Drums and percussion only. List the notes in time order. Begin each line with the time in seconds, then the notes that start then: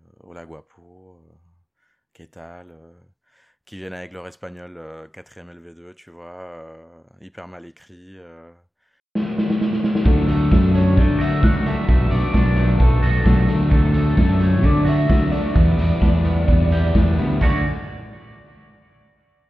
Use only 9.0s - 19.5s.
9.15 snare
9.38 snare
9.50 snare
9.61 snare
9.73 snare
9.84 snare
9.95 snare
10.06 kick
10.28 closed hi-hat
10.52 kick, snare
10.75 closed hi-hat
10.97 kick
11.21 closed hi-hat
11.43 kick, snare
11.66 closed hi-hat
11.89 kick
12.11 closed hi-hat
12.34 kick, snare
12.56 closed hi-hat
12.80 kick
13.03 closed hi-hat
13.26 kick, snare
13.48 closed hi-hat
13.71 kick
13.94 closed hi-hat
14.17 kick, snare
14.40 closed hi-hat
14.63 kick
14.86 closed hi-hat
15.10 kick, snare
15.32 closed hi-hat
15.56 kick
15.79 closed hi-hat
16.02 kick, snare
16.25 closed hi-hat
16.48 kick
16.72 closed hi-hat
16.95 kick, snare
17.18 closed hi-hat
17.41 kick, crash